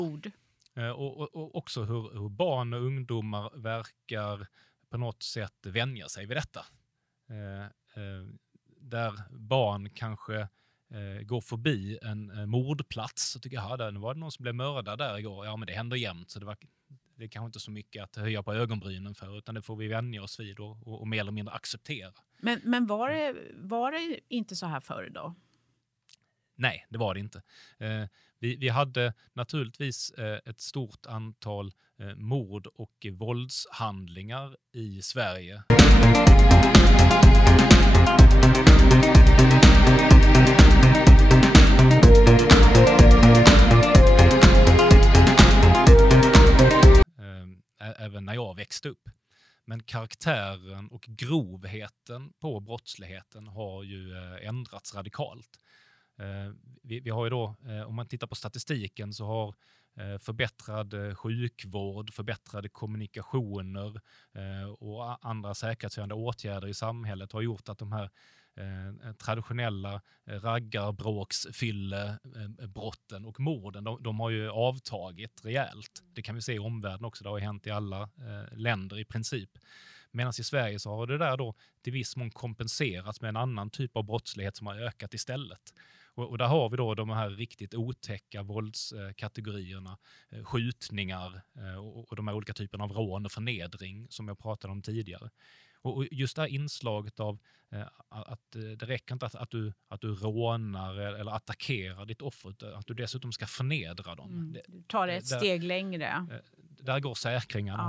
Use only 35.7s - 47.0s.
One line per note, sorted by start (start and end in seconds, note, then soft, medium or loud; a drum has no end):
35.70 36.25 D3 medium
35.70 38.15 F3 medium
35.70 36.25 A#3 medium
35.70 38.15 F4 medium
35.70 36.25 A#4 medium
35.79 35.99 A#1 loud
35.79 35.88 D3 medium
35.79 kick loud
35.79 snare loud
35.79 closed hi-hat medium
35.91 closed hi-hat soft
36.03 36.12 A#2 medium
36.03 36.13 A#2 medium
36.03 closed hi-hat soft
36.15 36.24 D4 medium
36.15 closed hi-hat soft
36.27 36.37 F1 loud
36.27 36.32 C3 loud
36.27 41.99 C3 medium
36.27 38.17 G#3 medium
36.27 38.17 G#4 medium
36.27 kick loud
36.27 closed hi-hat medium
36.39 closed hi-hat soft
36.51 36.61 F2 loud
36.51 36.62 C3 loud
36.51 closed hi-hat medium
36.63 36.68 C3 loud
36.63 closed hi-hat soft
36.75 36.95 F1 loud
36.75 36.84 F3 medium
36.75 kick loud
36.75 snare loud
36.75 closed hi-hat medium
36.87 closed hi-hat soft
36.99 37.09 F2 loud
36.99 37.08 C3 medium
36.99 closed hi-hat medium
37.11 37.20 F4 medium
37.11 closed hi-hat soft
37.23 37.33 F1 loud
37.23 37.28 C3 medium
37.23 kick loud
37.23 closed hi-hat medium
37.35 closed hi-hat soft
37.47 37.57 F2 loud
37.47 37.57 C3 loud
37.47 closed hi-hat medium
37.59 37.64 C3 loud
37.59 snare soft
37.59 closed hi-hat soft
37.71 37.81 F1 medium
37.71 37.80 F3 medium
37.71 kick loud
37.71 snare loud
37.71 closed hi-hat medium
37.83 closed hi-hat soft
37.95 38.05 F2 loud
37.95 38.04 C3 medium
37.95 closed hi-hat soft
38.07 38.16 F4 medium
38.07 closed hi-hat soft
38.19 38.29 C2 loud
38.19 38.24 C3 loud
38.19 41.99 D#3 medium
38.19 41.99 G3 medium
38.19 41.99 D#4 medium
38.19 41.99 G4 medium
38.19 kick loud
38.19 closed hi-hat medium
38.31 closed hi-hat soft
38.43 38.54 C3 loud
38.43 38.53 C3 loud
38.43 closed hi-hat medium
38.55 38.60 C3 loud
38.55 closed hi-hat soft
38.67 38.87 C2 loud
38.67 38.76 D#3 medium
38.67 kick loud
38.67 snare loud
38.67 closed hi-hat medium
38.79 closed hi-hat soft
38.91 39.01 C3 medium
38.91 39.00 C3 medium
38.91 closed hi-hat medium
39.03 39.12 D#4 medium
39.03 closed hi-hat soft
39.15 39.35 C2 loud
39.15 39.20 C3 medium
39.15 kick loud
39.15 closed hi-hat medium
39.27 closed hi-hat soft
39.39 39.50 C3 loud
39.39 39.58 C3 medium
39.39 closed hi-hat medium
39.51 39.56 C3 loud
39.51 closed hi-hat soft
39.63 39.83 C2 loud
39.63 39.72 D#3 medium
39.63 kick loud
39.63 snare loud
39.63 closed hi-hat medium
39.75 closed hi-hat soft
39.87 39.96 C3 medium
39.87 39.97 C3 medium
39.87 closed hi-hat soft
39.99 40.08 D#4 medium
39.99 closed hi-hat soft
40.11 40.21 C2 loud
40.11 40.16 C3 loud
40.11 kick loud
40.11 closed hi-hat medium
40.23 closed hi-hat soft
40.35 40.46 C3 loud
40.35 40.45 C3 loud
40.35 closed hi-hat medium
40.47 40.52 C3 loud
40.47 closed hi-hat soft
40.59 40.79 C2 loud
40.59 40.68 D#3 medium
40.59 kick loud
40.59 snare loud
40.59 closed hi-hat medium
40.71 closed hi-hat soft
40.83 40.93 C3 medium
40.83 40.92 C3 medium
40.83 closed hi-hat medium
40.95 41.04 D#4 medium
40.95 closed hi-hat soft
41.07 41.17 C2 loud
41.07 41.12 C3 medium
41.07 kick loud
41.07 closed hi-hat medium
41.19 closed hi-hat soft
41.31 41.41 C3 loud
41.31 41.42 C3 loud
41.31 closed hi-hat medium
41.43 41.48 C3 loud
41.43 snare soft
41.43 closed hi-hat soft
41.55 41.65 C2 loud
41.55 41.64 D#3 medium
41.55 kick loud
41.55 snare loud
41.55 closed hi-hat medium
41.67 closed hi-hat soft
41.79 41.98 C3 medium
41.79 41.88 C3 medium
41.79 closed hi-hat soft
41.91 42.00 D#4 medium
41.91 closed hi-hat soft
42.03 42.13 A#1 loud
42.03 42.08 A#2 loud
42.03 43.93 D3 medium
42.03 45.83 F3 medium
42.03 43.93 A#3 medium
42.03 45.83 F4 medium
42.03 42.25 A#4 loud
42.03 43.93 A#4 medium
42.03 kick loud
42.03 closed hi-hat medium
42.15 closed hi-hat soft
42.27 42.37 A#2 loud
42.27 42.38 A#2 loud
42.27 42.76 A#4 loud
42.27 closed hi-hat medium
42.39 42.44 A#2 loud
42.39 closed hi-hat soft
42.51 42.71 A#1 loud
42.51 42.60 D3 medium
42.51 kick loud
42.51 snare loud
42.51 clap medium
42.51 closed hi-hat medium
42.63 closed hi-hat soft
42.75 42.85 A#2 medium
42.75 42.84 A#2 medium
42.75 42.99 C5 loud
42.75 closed hi-hat medium
42.87 42.96 D4 medium
42.87 closed hi-hat soft
42.99 43.19 A#1 loud
42.99 43.04 A#2 loud
42.99 43.69 D5 loud
42.99 kick loud
42.99 closed hi-hat medium
43.11 closed hi-hat soft
43.23 43.34 A#2 loud
43.23 43.43 A#2 medium
43.23 closed hi-hat medium
43.35 43.40 A#2 loud
43.35 closed hi-hat soft
43.47 43.67 A#1 loud
43.47 43.56 D3 medium
43.47 kick loud
43.47 snare loud
43.47 clap medium
43.47 closed hi-hat medium
43.59 closed hi-hat soft
43.71 43.80 A#2 medium
43.71 43.81 A#2 medium
43.71 43.95 D5 loud
43.71 closed hi-hat soft
43.83 43.92 D4 medium
43.83 closed hi-hat soft
43.95 44.05 F1 loud
43.95 44.00 C3 loud
43.95 47.03 C3 medium
43.95 45.85 G#3 medium
43.95 45.85 G#4 medium
43.95 44.69 C5 loud
43.95 kick loud
43.95 closed hi-hat medium
44.07 closed hi-hat soft
44.19 44.29 F2 loud
44.19 44.30 C3 loud
44.19 closed hi-hat medium
44.31 44.36 C3 loud
44.31 closed hi-hat soft
44.43 44.63 F1 loud
44.43 44.52 F3 medium
44.43 kick loud
44.43 snare loud
44.43 clap medium
44.43 closed hi-hat medium
44.55 closed hi-hat soft
44.67 44.77 F2 loud
44.67 44.76 C3 medium
44.67 45.35 G#4 medium
44.67 closed hi-hat medium
44.79 44.88 F4 medium
44.79 closed hi-hat soft
44.91 45.01 F1 loud
44.91 44.96 C3 loud
44.91 kick loud
44.91 closed hi-hat medium
45.03 closed hi-hat soft
45.15 45.25 F2 loud
45.15 45.26 C3 loud
45.15 closed hi-hat medium
45.27 45.32 C3 loud
45.27 snare soft
45.27 closed hi-hat soft
45.39 45.49 F1 medium
45.39 45.48 F3 medium
45.39 kick loud
45.39 snare loud
45.39 clap medium
45.39 closed hi-hat medium
45.51 closed hi-hat soft
45.63 45.73 F2 loud
45.63 45.72 C3 medium
45.63 45.87 G#4 medium
45.63 closed hi-hat soft
45.75 45.84 F4 medium
45.75 closed hi-hat soft
45.87 45.97 C2 loud
45.87 45.92 C3 loud
45.87 47.03 D#3 medium
45.87 47.03 G3 medium
45.87 47.03 D#4 medium
45.87 47.03 G4 medium
45.87 46.10 A#4 loud
45.87 kick loud
45.87 closed hi-hat medium
45.99 closed hi-hat soft
46.11 46.22 C3 loud
46.11 46.21 C3 loud
46.11 46.60 A#4 loud
46.11 closed hi-hat medium
46.23 46.28 C3 loud
46.23 closed hi-hat soft
46.35 46.55 C2 loud
46.35 46.44 D#3 medium
46.35 kick loud
46.35 snare loud
46.35 clap medium
46.35 closed hi-hat medium
46.47 closed hi-hat soft
46.59 46.68 C3 medium
46.59 46.69 C3 medium
46.59 46.83 C5 loud
46.59 closed hi-hat medium
46.71 46.80 D#4 medium
46.71 closed hi-hat soft
46.83 47.03 C2 loud
46.83 46.88 C3 loud
46.83 47.03 G4 loud
46.83 kick loud
46.83 closed hi-hat medium
46.95 closed hi-hat soft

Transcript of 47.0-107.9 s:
eh, även när jag växte upp. Men karaktären och grovheten på brottsligheten har ju eh, ändrats radikalt. Eh, vi, vi har ju då, eh, om man tittar på statistiken så har förbättrad sjukvård, förbättrade kommunikationer och andra säkerhetshöjande åtgärder i samhället har gjort att de här Eh, eh, traditionella eh, raggarbråksfyllebrotten och morden, de, de, har ju avtagit rejält. Det kan vi se i omvärlden också, det har hänt i alla länder i princip. Medan i Sverige så har det där då till viss mån kompenserats med en annan typ av brottslighet som har ökat istället. Och, och där har vi då de här riktigt otäcka våldskategorierna, skjutningar och, och de här olika typerna av rån och förnedring som jag pratade om tidigare. Och just det här inslaget av eh, att eh, det räcker inte att, att, du, att du rånar eller attackerar ditt offer, att du dessutom ska förnedra dem. Mm. Du tar det ett där, steg längre. Eh, där går säkringarna ja.